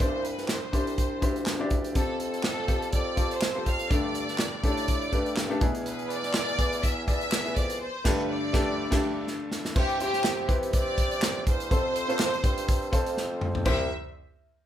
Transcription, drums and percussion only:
0.00 kick, closed hi-hat
0.25 closed hi-hat
0.38 snare, closed hi-hat
0.48 snare, clap
0.73 kick, closed hi-hat
0.87 closed hi-hat
0.98 kick, closed hi-hat
1.22 kick, closed hi-hat
1.36 closed hi-hat
1.46 snare, clap
1.70 kick, closed hi-hat
1.84 closed hi-hat
1.95 kick, closed hi-hat
2.20 closed hi-hat
2.34 closed hi-hat
2.43 snare, clap
2.68 kick, closed hi-hat
2.82 closed hi-hat
2.93 kick, closed hi-hat
3.17 kick, closed hi-hat
3.31 closed hi-hat
3.42 snare, clap
3.66 kick, closed hi-hat
3.79 closed hi-hat
3.91 kick, closed hi-hat
4.15 closed hi-hat
4.29 snare, closed hi-hat
4.38 snare, clap
4.64 kick, closed hi-hat
4.77 closed hi-hat
4.88 kick, closed hi-hat
5.02 closed hi-hat
5.13 kick, closed hi-hat
5.26 closed hi-hat
5.36 snare, clap
5.51 closed hi-hat
5.61 kick, closed hi-hat
5.75 closed hi-hat
5.86 closed hi-hat
5.99 closed hi-hat
6.10 closed hi-hat
6.24 snare, closed hi-hat
6.33 snare, clap
6.49 closed hi-hat
6.59 kick, closed hi-hat
6.73 closed hi-hat
6.83 kick, closed hi-hat
7.08 kick, closed hi-hat
7.21 closed hi-hat
7.32 snare, clap
7.46 closed hi-hat
7.56 kick, closed hi-hat
7.70 closed hi-hat
8.05 kick, snare, crash
8.54 kick, snare
8.92 kick, snare, crash
9.27 snare
9.52 snare
9.65 snare
9.76 kick, crash
9.89 closed hi-hat
10.00 closed hi-hat
10.13 snare, closed hi-hat
10.24 snare, clap
10.49 kick, closed hi-hat
10.63 closed hi-hat
10.73 kick, closed hi-hat
10.87 closed hi-hat
10.98 kick, closed hi-hat
11.11 closed hi-hat
11.22 snare, clap
11.47 kick, closed hi-hat
11.60 closed hi-hat
11.71 kick, closed hi-hat
11.96 closed hi-hat
12.10 closed hi-hat
12.19 snare, clap
12.34 closed hi-hat
12.44 kick, closed hi-hat
12.58 closed hi-hat
12.68 kick, closed hi-hat
12.82 closed hi-hat
12.93 kick, closed hi-hat
13.06 closed hi-hat
13.17 snare
13.41 mid tom
13.55 floor tom
13.65 kick, floor tom, crash

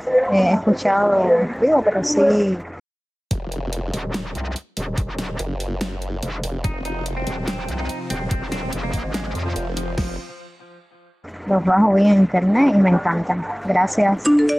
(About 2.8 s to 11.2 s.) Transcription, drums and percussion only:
3.31 kick, closed hi-hat
3.52 closed hi-hat
3.73 closed hi-hat
3.94 open hi-hat
4.14 snare, closed hi-hat
4.35 closed hi-hat
4.56 closed hi-hat
4.77 open hi-hat
4.98 kick, closed hi-hat
5.18 snare, closed hi-hat
5.39 closed hi-hat
5.60 open hi-hat
5.81 snare, closed hi-hat
6.02 closed hi-hat
6.23 closed hi-hat
6.43 open hi-hat
6.64 kick, closed hi-hat
6.85 closed hi-hat
7.06 closed hi-hat
7.27 open hi-hat
7.48 snare, closed hi-hat
7.68 closed hi-hat
7.89 closed hi-hat
8.10 open hi-hat
8.31 kick, closed hi-hat
8.52 snare, closed hi-hat
8.73 closed hi-hat
8.93 kick, open hi-hat
9.14 snare, closed hi-hat
9.35 closed hi-hat
9.56 closed hi-hat
9.77 open hi-hat
9.98 kick, snare, crash

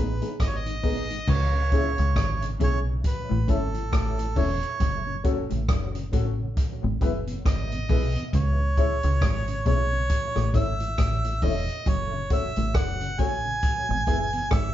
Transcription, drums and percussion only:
0.22 closed hi-hat
0.40 kick, cross-stick, closed hi-hat
0.66 closed hi-hat
0.83 kick, open hi-hat
1.10 closed hi-hat
1.28 kick, crash
1.72 kick, closed hi-hat
1.98 closed hi-hat
2.16 kick, cross-stick, closed hi-hat
2.42 closed hi-hat
2.60 kick, closed hi-hat
3.04 kick, closed hi-hat
3.48 kick, closed hi-hat
3.74 closed hi-hat
3.93 kick, cross-stick, closed hi-hat
4.19 closed hi-hat
4.36 kick, open hi-hat
4.63 closed hi-hat
4.80 kick, closed hi-hat
5.24 kick, closed hi-hat
5.50 closed hi-hat
5.69 kick, cross-stick, closed hi-hat
5.95 closed hi-hat
6.13 kick, closed hi-hat
6.57 kick, closed hi-hat
7.01 kick, closed hi-hat
7.27 closed hi-hat
7.46 kick, cross-stick, closed hi-hat
7.72 closed hi-hat
7.89 kick, open hi-hat
8.16 closed hi-hat
8.33 kick, closed hi-hat
8.77 kick, closed hi-hat
9.03 closed hi-hat
9.22 kick, cross-stick, closed hi-hat
9.48 closed hi-hat
9.66 kick, closed hi-hat
10.10 kick, closed hi-hat
10.36 cross-stick
10.54 kick, closed hi-hat
10.80 closed hi-hat
10.98 kick, cross-stick, closed hi-hat
11.25 closed hi-hat
11.42 kick, open hi-hat
11.69 closed hi-hat
11.86 kick, closed hi-hat
12.30 kick, closed hi-hat
12.56 closed hi-hat
12.75 kick, cross-stick, closed hi-hat
13.01 closed hi-hat
13.19 kick, closed hi-hat
13.63 kick, closed hi-hat
14.07 kick, closed hi-hat
14.33 closed hi-hat
14.51 kick, cross-stick, closed hi-hat

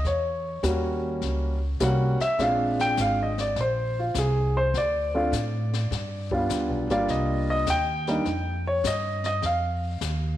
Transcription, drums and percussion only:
0.05 brush sweep, kick, snare
0.63 kick, snare, hi-hat pedal
1.22 brush sweep, kick, snare
1.80 kick, snare, hi-hat pedal
2.20 snare
2.39 brush sweep, kick, snare
2.79 snare
2.97 kick, snare, hi-hat pedal
3.38 snare
3.56 brush sweep, kick, snare
4.15 kick, snare, hi-hat pedal
4.74 brush sweep, kick, snare
5.32 kick, snare, hi-hat pedal
5.73 snare
5.91 brush sweep, kick, snare
6.31 kick
6.49 kick, snare, hi-hat pedal
6.90 snare
7.08 brush sweep, kick, snare
7.66 kick, snare, hi-hat pedal
8.07 snare
8.25 brush sweep, kick, snare
8.84 kick, snare, hi-hat pedal
9.24 snare
9.42 brush sweep, kick, snare
10.01 kick, snare, hi-hat pedal

